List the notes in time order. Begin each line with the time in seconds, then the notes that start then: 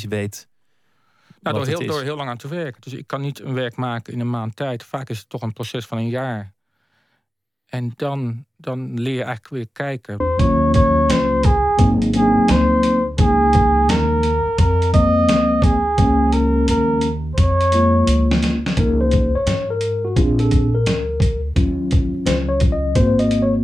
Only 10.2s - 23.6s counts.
Already playing: E2 C5
10.38 D#2 F#3 A#3 C#4 F4 C#5, kick, closed hi-hat
10.74 C#5, kick, closed hi-hat
11.09 C#2 C5, snare, closed hi-hat
11.43 G#4, kick, closed hi-hat
11.67 muted upright bass stroke
11.78 G#1 F#3 A#3 C4 D#4, kick, closed hi-hat
12.02 closed hi-hat
12.13 F#3 A#3 C4 D4 G#4, closed hi-hat
12.22 D#4
12.37 muted upright bass stroke
12.48 D2 C5, snare, closed hi-hat
12.83 closed hi-hat
13.18 C#2 F3 G#3 A#3 D#4 G#4, kick, closed hi-hat
13.53 kick, closed hi-hat
13.88 D#2 A#4, snare, closed hi-hat
14.23 closed hi-hat
14.46 muted upright bass stroke
14.58 F2 A#4, kick, closed hi-hat
14.82 closed hi-hat
14.93 F3 G#3 A#3 C4 D#5, kick, closed hi-hat
15.28 D2, snare, closed hi-hat
15.62 G#4, kick, closed hi-hat
15.98 C#2 F3 G#3 A#3 C#4, kick, closed hi-hat
16.32 A#4, closed hi-hat
16.68 D#2 A#4, closed hi-hat
17.01 closed hi-hat
17.34 F2 C5, closed hi-hat
17.38 C#5, kick
17.61 closed hi-hat
17.72 F3 G#3 A#3 F4, closed hi-hat
18.07 D2, closed hi-hat
18.31 snare
18.43 snare, closed hi-hat
18.66 snare
18.77 C#2 F3 A#3 D#4 A#4, kick, closed hi-hat
19.01 C5
19.11 kick, closed hi-hat
19.35 C#5, muted upright bass stroke
19.46 G#2, snare, closed hi-hat
19.70 A#4
19.81 closed hi-hat
20.05 F#4
20.16 A#1 C4 D4 F4 G#4, kick, closed hi-hat
20.39 A4, closed hi-hat
20.51 kick, closed hi-hat
20.75 A#4
20.86 D2, snare, closed hi-hat
21.20 kick, closed hi-hat
21.56 D#2 F#3 C#4 F4, kick, closed hi-hat
21.91 kick, closed hi-hat
22.14 muted upright bass stroke
22.26 C#2 C5, snare, closed hi-hat
22.49 C#5
22.60 kick, closed hi-hat
22.72 D#5
22.95 G#1 A#3 C4 F#4 C5, kick, closed hi-hat
23.19 D#5, closed hi-hat
23.31 closed hi-hat
23.42 C#5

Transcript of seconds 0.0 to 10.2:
weet? Nou, door heel, door heel lang aan te werken. Dus ik kan niet een werk maken in een maand tijd. Vaak is het toch een proces van een jaar. En dan, dan leer je eigenlijk weer kijken.